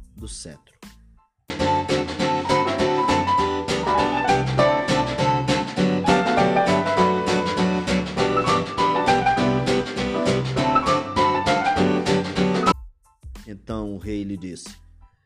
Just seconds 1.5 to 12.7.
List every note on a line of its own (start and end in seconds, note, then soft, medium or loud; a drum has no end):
1.59 1.88 F#2 medium
1.59 1.79 D3 medium
1.59 1.79 A3 medium
1.59 1.79 C4 medium
1.59 1.79 F#4 medium
1.59 1.79 A4 medium
1.59 brush sweep soft
1.59 kick soft
1.59 snare soft
1.88 2.18 E2 medium
1.88 2.00 D3 medium
1.88 2.00 A3 medium
1.88 2.00 C4 medium
1.88 2.00 F#4 medium
1.88 2.00 A4 medium
1.88 kick soft
1.88 snare medium
1.88 hi-hat pedal soft
2.07 snare soft
2.19 2.48 F#2 medium
2.19 2.39 D3 medium
2.19 2.39 A3 medium
2.19 2.39 C4 medium
2.19 2.39 F#4 medium
2.19 2.39 A4 medium
2.19 brush sweep medium
2.19 kick soft
2.19 snare soft
2.45 2.78 G2 medium
2.45 2.60 D3 medium
2.45 2.60 A3 medium
2.45 2.48 A#5 medium
2.45 kick soft
2.45 snare medium
2.45 hi-hat pedal medium
2.49 2.60 C4 medium
2.49 2.60 F#4 medium
2.49 2.60 A4 medium
2.49 2.96 B5 medium
2.65 3.06 F#3 medium
2.65 3.06 C4 medium
2.65 3.06 E4 medium
2.65 snare soft
2.78 3.08 A2 medium
2.78 2.98 D3 medium
2.78 2.99 A3 medium
2.78 2.99 C4 medium
2.78 2.99 F#4 medium
2.78 2.99 A4 medium
2.78 brush sweep soft
2.78 kick soft
2.78 snare soft
2.98 3.09 B5 medium
3.08 3.37 F#2 medium
3.08 3.19 D3 medium
3.08 3.19 A3 medium
3.08 3.20 C4 medium
3.08 3.20 F#4 medium
3.08 3.20 A4 medium
3.08 3.26 A5 medium
3.08 kick soft
3.08 snare medium
3.08 hi-hat pedal medium
3.27 3.56 B5 medium
3.27 snare soft
3.37 3.67 E2 medium
3.37 3.58 E3 medium
3.37 3.58 B3 medium
3.37 3.58 D4 medium
3.37 3.58 G4 medium
3.37 brush sweep soft
3.37 kick soft
3.37 snare soft
3.68 3.97 D2 medium
3.68 3.79 E3 medium
3.68 3.79 B3 medium
3.68 3.80 D4 medium
3.68 3.80 G4 medium
3.68 kick soft
3.68 snare medium
3.68 hi-hat pedal medium
3.83 4.04 G3 medium
3.83 4.04 D4 medium
3.83 4.05 F#4 medium
3.83 3.85 A#5 medium
3.83 snare soft
3.88 3.98 B5 medium
3.94 4.27 B1 medium
3.94 4.18 E3 medium
3.94 4.18 B3 medium
3.94 4.18 D4 medium
3.94 3.97 G#5 medium
3.94 brush sweep soft
3.94 kick soft
3.94 snare soft
3.99 4.18 G4 medium
3.99 4.15 A5 loud
4.12 4.14 G#5 medium
4.17 4.28 A5 medium
4.24 4.57 C2 medium
4.24 4.39 E3 medium
4.24 4.39 B3 medium
4.24 4.27 F#5 medium
4.24 kick soft
4.24 snare medium
4.24 hi-hat pedal medium
4.29 4.39 D4 medium
4.29 4.39 G4 medium
4.29 4.57 G5 medium
4.46 snare soft
4.57 4.87 D2 medium
4.57 4.78 D3 medium
4.57 5.73 F#3 medium
4.57 4.78 A3 medium
4.57 5.73 C4 soft
4.57 4.78 C4 medium
4.57 5.74 E4 medium
4.57 4.78 F#4 medium
4.57 4.78 A4 medium
4.57 5.16 D5 loud
4.57 brush sweep soft
4.57 kick soft
4.57 snare soft
4.88 5.17 B1 loud
4.88 4.99 D3 medium
4.88 4.99 A3 medium
4.88 4.99 C4 medium
4.88 4.99 F#4 medium
4.88 5.00 A4 medium
4.88 kick soft
4.88 snare medium
4.88 hi-hat pedal medium
5.06 snare soft
5.18 5.47 C2 medium
5.18 5.38 D3 medium
5.18 5.38 A3 medium
5.18 5.38 C4 medium
5.18 5.38 F#4 medium
5.18 5.38 A4 medium
5.18 brush sweep medium
5.18 kick soft
5.18 snare soft
5.48 5.65 D2 medium
5.48 5.59 D3 medium
5.48 5.59 A3 medium
5.48 5.59 C4 medium
5.48 5.59 F#4 medium
5.48 5.59 A4 medium
5.48 kick soft
5.48 snare medium
5.48 hi-hat pedal medium
5.66 muted upright bass stroke soft
5.66 snare soft
5.76 6.07 G2 medium
5.76 5.97 D3 medium
5.76 5.97 F#3 medium
5.76 5.97 B3 medium
5.76 5.97 D4 medium
5.76 5.97 G4 medium
5.76 brush sweep soft
5.76 kick soft
5.76 snare soft
6.04 6.36 A2 medium
6.04 6.18 D3 medium
6.04 6.18 F#3 medium
6.04 6.18 B3 medium
6.04 6.18 D4 medium
6.04 6.19 G4 medium
6.04 6.07 G#5 medium
6.04 kick soft
6.04 snare medium
6.04 hi-hat pedal medium
6.08 6.25 F5 medium
6.08 6.25 A5 loud
6.25 6.65 A3 medium
6.25 6.65 B3 medium
6.25 6.65 F#4 medium
6.25 6.37 F5 medium
6.25 6.38 A5 medium
6.25 snare soft
6.36 6.54 B2 medium
6.36 6.57 D3 medium
6.36 6.57 F#3 medium
6.36 6.57 B3 medium
6.36 6.57 D4 medium
6.36 6.57 G4 medium
6.36 6.54 D5 medium
6.36 6.55 G5 medium
6.36 brush sweep soft
6.36 kick soft
6.36 snare soft
6.55 6.67 D5 medium
6.55 6.67 G5 medium
6.55 muted upright bass stroke soft
6.66 6.96 G2 medium
6.66 6.78 D3 medium
6.66 6.78 F#3 medium
6.66 6.78 B3 medium
6.66 6.78 D4 medium
6.66 6.78 G4 medium
6.66 6.84 B4 medium
6.66 6.84 E5 medium
6.66 kick soft
6.66 snare medium
6.66 hi-hat pedal medium
6.85 6.96 B4 medium
6.85 6.97 E5 medium
6.85 snare soft
6.96 7.26 F#2 medium
6.96 7.17 B2 medium
6.96 7.17 F#3 medium
6.96 8.12 A3 soft
6.96 7.17 A3 medium
6.96 8.13 D4 soft
6.96 7.17 D4 medium
6.96 8.13 F#4 medium
6.96 7.17 F#4 medium
6.96 7.85 B4 loud
6.96 brush sweep soft
6.96 kick soft
6.96 snare soft
7.26 7.56 F2 medium
7.26 7.38 B2 medium
7.26 7.38 F#3 medium
7.26 7.38 A3 medium
7.26 7.38 D4 medium
7.26 7.38 F#4 medium
7.26 kick soft
7.26 snare medium
7.26 hi-hat pedal medium
7.45 snare soft
7.57 7.86 E2 medium
7.57 7.77 B2 medium
7.57 7.77 F#3 medium
7.57 7.77 A3 medium
7.57 7.77 D4 medium
7.57 7.77 F#4 medium
7.57 brush sweep medium
7.57 kick soft
7.57 snare soft
7.87 8.16 D2 medium
7.87 7.98 B2 medium
7.87 7.98 F#3 medium
7.87 7.98 A3 medium
7.87 7.98 D4 medium
7.87 7.98 F#4 medium
7.87 kick soft
7.87 snare medium
7.87 hi-hat pedal medium
8.06 snare soft
8.16 8.46 B1 medium
8.16 8.37 B2 medium
8.16 8.37 E3 medium
8.16 8.38 G3 medium
8.16 8.37 B3 medium
8.16 8.39 D4 soft
8.16 8.37 D4 medium
8.16 8.39 F#4 medium
8.16 8.37 G4 medium
8.16 brush sweep soft
8.16 kick soft
8.16 snare soft
8.37 8.47 E6 medium
8.44 8.64 G1 medium
8.44 8.57 B2 medium
8.44 8.58 E3 medium
8.44 8.58 B3 medium
8.44 8.58 D4 medium
8.44 8.58 G4 medium
8.44 8.46 C#6 medium
8.44 kick soft
8.44 snare medium
8.44 hi-hat pedal medium
8.48 8.77 D6 loud
8.65 muted upright bass stroke soft
8.65 snare soft
8.77 9.06 A1 medium
8.77 8.97 B2 medium
8.77 8.97 E3 medium
8.77 8.97 B3 medium
8.77 8.97 D4 medium
8.77 8.97 G4 medium
8.77 8.95 B5 medium
8.77 brush sweep medium
8.77 kick soft
8.77 snare soft
8.94 9.05 G3 soft
8.94 9.05 D4 soft
8.94 9.05 F#4 medium
8.94 9.07 A5 medium
9.06 9.36 B1 loud
9.06 9.17 B2 medium
9.06 9.18 E3 medium
9.06 9.18 B3 medium
9.06 9.18 D4 medium
9.06 9.18 G4 medium
9.06 9.24 G5 loud
9.06 kick soft
9.06 snare medium
9.06 hi-hat pedal medium
9.21 9.23 F#5 medium
9.25 10.12 G5 medium
9.25 snare soft
9.36 9.66 C2 medium
9.36 9.57 C3 medium
9.36 9.57 G3 medium
9.36 9.58 B3 medium
9.36 9.57 B3 medium
9.36 9.58 D4 soft
9.36 9.59 E4 medium
9.36 9.57 E4 medium
9.36 9.57 G4 medium
9.36 brush sweep soft
9.36 kick soft
9.36 snare soft
9.66 9.83 A1 loud
9.66 9.77 C3 medium
9.66 9.78 G3 medium
9.66 9.78 B3 medium
9.66 9.78 E4 medium
9.66 9.78 G4 medium
9.66 kick soft
9.66 snare medium
9.66 hi-hat pedal medium
9.85 snare soft
9.96 10.13 B1 medium
9.96 10.16 C3 medium
9.96 10.16 G3 medium
9.96 10.16 B3 medium
9.96 10.17 E4 medium
9.96 10.17 G4 medium
9.96 brush sweep medium
9.96 kick soft
9.96 snare soft
10.14 10.25 B3 soft
10.14 10.25 D4 soft
10.14 10.25 E4 medium
10.14 muted upright bass stroke soft
10.25 10.55 C2 medium
10.25 10.37 C3 medium
10.25 10.37 G3 medium
10.25 10.37 B3 medium
10.25 10.37 E4 medium
10.25 10.37 G4 medium
10.25 kick soft
10.25 snare medium
10.25 hi-hat pedal medium
10.45 snare soft
10.56 10.85 D2 medium
10.56 10.76 D3 medium
10.56 11.02 F#3 medium
10.56 10.77 A3 medium
10.56 11.02 C4 soft
10.56 10.76 C4 medium
10.56 11.02 E4 medium
10.56 10.77 F#4 medium
10.56 10.77 A4 medium
10.56 brush sweep soft
10.56 kick soft
10.56 snare soft
10.75 10.86 E6 loud
10.83 11.15 G2 medium
10.83 10.97 D3 medium
10.83 10.97 A3 medium
10.83 10.97 C4 medium
10.83 10.85 C#6 medium
10.83 kick soft
10.83 snare medium
10.83 hi-hat pedal medium
10.87 10.97 F#4 medium
10.87 10.98 A4 medium
10.87 11.16 D6 loud
11.15 11.45 F#2 medium
11.15 11.36 D3 medium
11.15 11.36 A3 medium
11.15 11.36 C4 medium
11.15 11.36 F#4 medium
11.15 11.36 A4 medium
11.15 11.34 B5 medium
11.15 brush sweep soft
11.15 kick soft
11.15 snare soft
11.35 11.46 A5 medium
11.45 11.63 A2 medium
11.45 11.57 D3 medium
11.45 11.57 A3 medium
11.45 11.58 C4 medium
11.45 11.58 F#4 medium
11.45 11.58 A4 medium
11.45 11.64 F5 medium
11.45 kick soft
11.45 snare medium
11.45 hi-hat pedal medium
11.61 11.63 F#5 medium
11.61 muted upright bass stroke soft
11.61 snare soft
11.66 12.52 G5 medium
11.75 11.93 G2 medium
11.75 11.96 D3 medium
11.75 11.96 F#3 medium
11.75 11.97 A3 medium
11.75 11.98 B3 soft
11.75 11.96 B3 medium
11.75 11.96 D4 medium
11.75 11.98 F#4 medium
11.75 11.97 G4 medium
11.75 brush sweep soft
11.75 kick soft
11.75 snare soft
11.94 muted upright bass stroke soft
12.05 12.35 F#2 medium
12.05 12.17 D3 medium
12.05 12.17 F#3 medium
12.05 12.17 B3 medium
12.05 12.17 D4 medium
12.05 12.17 G4 medium
12.05 kick soft
12.05 snare medium
12.05 hi-hat pedal medium
12.24 snare soft
12.35 12.53 E2 medium
12.35 12.55 D3 medium
12.35 12.56 F#3 medium
12.35 12.56 B3 medium
12.35 12.56 D4 medium
12.35 12.56 G4 medium
12.35 brush sweep soft
12.35 kick soft
12.35 snare soft
12.54 12.65 A3 soft
12.54 12.65 B3 soft
12.54 12.65 F#4 medium
12.54 muted upright bass stroke soft
12.54 snare soft
12.63 12.72 D2 medium
12.63 12.72 D3 medium
12.63 12.72 F#3 medium
12.63 12.72 B3 medium
12.63 12.65 D#6 medium
12.63 kick soft
12.63 snare medium
12.63 hi-hat pedal medium
12.67 12.72 D4 medium
12.67 12.72 G4 medium
12.67 12.72 B5 medium
12.67 12.72 E6 loud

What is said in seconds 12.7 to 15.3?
Então o rei lhe disse: